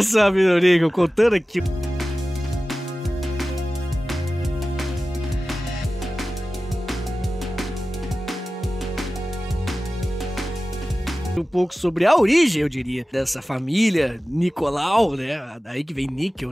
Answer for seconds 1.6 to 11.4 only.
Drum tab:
RD |----------------|----------------|----------------|x-x-x-x-x-x-x-x-|
HH |x-x-x-o-x-x-x-x-|x-x-x-x-x-x-x-x-|x-x-x-o-x-x-x-x-|x-x-x-x-x-x-x-x-|
SD |--o-oo---o--o---|--o-oo------o---|--o-oo---o--oo--|--o-oo------o---|
BD |o---------o-----|o---------o-----|o-----o---o-----|o---------o-----|

RD |x-x-x-x-x-x-x-x-|x-x-x-x-x-x-x-x-|x-x-x-x-x-x-x-x-|
HH |x-x-x-o-x-x-x-x-|x-x-x-x-x-x-x-x-|x-x-x-o-x-x-x-x-|
SD |--o-oo---o--o---|--o-oo------o---|--o-oo---o--oo--|
BD |o---------o-----|o---------o-----|o---------o-----|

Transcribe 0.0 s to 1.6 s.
só, Minorico, contando aqui